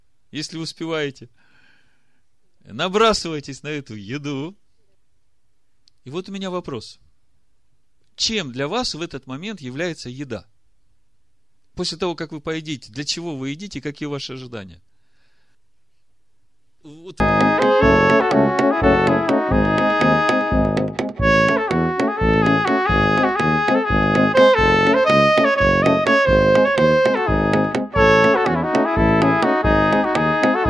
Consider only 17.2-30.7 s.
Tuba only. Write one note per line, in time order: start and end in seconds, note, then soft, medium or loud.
17.20 17.51 G#1 medium
17.81 18.09 F#1 loud
18.31 18.47 C#2 medium
18.81 19.19 F#1 medium
19.50 19.78 G#1 medium
20.00 20.16 D#2 medium
20.51 20.89 G#1 medium
21.19 21.47 A1 medium
21.71 21.86 E2 medium
22.21 22.59 A1 loud
22.89 23.17 G#1 medium
23.40 23.56 D#2 medium
23.90 24.27 G#1 loud
24.59 24.86 F#1 medium
25.10 25.25 C#2 loud
25.60 25.97 F#1 medium
26.28 26.55 G#1 medium
26.77 26.93 D#2 medium
27.28 27.65 G#1 medium
27.96 28.24 A1 medium
28.46 28.62 E2 medium
28.97 29.34 A1 loud
29.64 29.92 G#1 medium
30.15 30.30 D#2 medium
30.65 30.70 G#1 loud